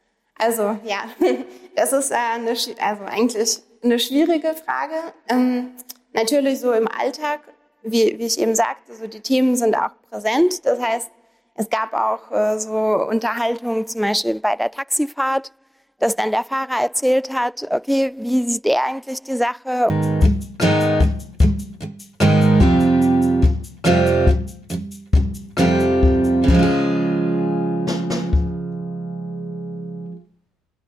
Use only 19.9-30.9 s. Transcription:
Already playing: G#2 D#3 G#3 B3 D#4 A#4
20.03 shaker
20.21 G#2 D#3 G#3, kick, shaker
20.41 shaker
20.60 G#2 D#3 G#3 B3 D#4 A#4, cross-stick, shaker
20.81 shaker
21.00 G#2 D#3 G#3, kick, shaker
21.20 shaker
21.40 G#2 D#3 G#3, kick, shaker
21.59 shaker
21.80 G#2 D#3 G#3
22.00 shaker
22.20 G#2 D#3 G#3 B3 D#4 A#4, cross-stick, shaker
22.41 shaker
22.60 F2 C3 G3 C4 F4 G4, kick
22.80 shaker
23.02 shaker
23.22 shaker
23.42 F2 G3, kick
23.64 shaker
23.84 F2 C3 G3 C4 F4 G4, cross-stick, shaker
24.06 shaker
24.27 F2 C3, kick
24.48 shaker
24.70 F2 C3 G3, shaker
24.92 shaker
25.13 F2 C3 G3, kick
25.35 shaker
25.57 F2 C3 G3 C4 F4 G4, cross-stick, shaker
25.80 shaker
26.03 kick
26.24 shaker
26.44 C#3
26.48 F3, kick, crash
26.54 G#3
26.59 F4 G#4
27.87 snare
28.10 snare
28.33 kick

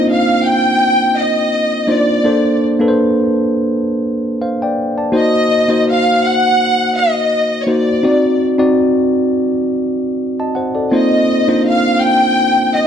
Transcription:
Already playing: A#3 C4 D4 D#4 F4 C5
0.11 F5
0.46 G5
1.18 D#5
1.87 A#3 D4 D#4 F4 C5 D5
2.24 A#3 D4 A4 C5
2.79 A#3 D4 A4 B4
2.88 C5
4.42 C5 F5
4.62 D5 G5
4.98 D5 A5
5.12 A#3 D#4 F#4 C5
5.17 D#5
5.68 A#3 D#4 F#4 C5
5.90 F5
6.26 F#5
6.98 D#5
7.62 C#5
7.67 A#3 D#4 F#4 C5 D5
8.03 C4 D#4 F#4 D5
8.58 C4 D#4 F#4 D5
10.40 D#5 A5
10.55 C5 F#5
10.75 A4 D5
10.91 A#3 C4 D#4 F4 C5 D#5
11.48 A#3 D4 D#4 F4 C5
11.67 F5
12.02 G5
12.76 D#5

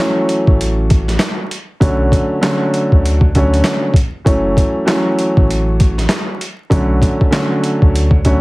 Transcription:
Already playing: E3 F#3 A3 C#4
0.29 closed hi-hat
0.47 A1, kick
0.61 closed hi-hat
0.90 kick, closed hi-hat
1.08 snare, closed hi-hat
1.19 snare, clap, closed hi-hat
1.51 closed hi-hat
1.80 B1 D3 F#3 A3 C#4, kick, closed hi-hat
2.12 kick, closed hi-hat
2.41 D3 F#3 A3 C#4, snare, clap, closed hi-hat
2.74 closed hi-hat
2.92 D2, kick
3.06 closed hi-hat
3.21 kick
3.35 D3 F#3 A3 C#4, kick, closed hi-hat
3.54 closed hi-hat
3.64 snare, clap, closed hi-hat
3.94 kick, closed hi-hat
4.24 F#1 E3 F#3 A3 C#4, kick, closed hi-hat
4.57 kick, closed hi-hat
4.85 E3 F#3 A3 C#4, snare, clap, closed hi-hat
5.19 closed hi-hat
5.37 A1, kick
5.51 closed hi-hat
5.80 kick, closed hi-hat
5.98 snare, closed hi-hat
6.09 snare, clap, closed hi-hat
6.41 closed hi-hat
6.70 B1 D3 F#3 A3 C#4, kick, closed hi-hat
7.02 kick, closed hi-hat
7.21 kick
7.31 D3 F#3 A3 C#4, snare, clap, closed hi-hat
7.64 closed hi-hat
7.82 D2, kick
7.95 closed hi-hat
8.11 kick
8.25 D3 F#3 A3 C#4, kick, closed hi-hat

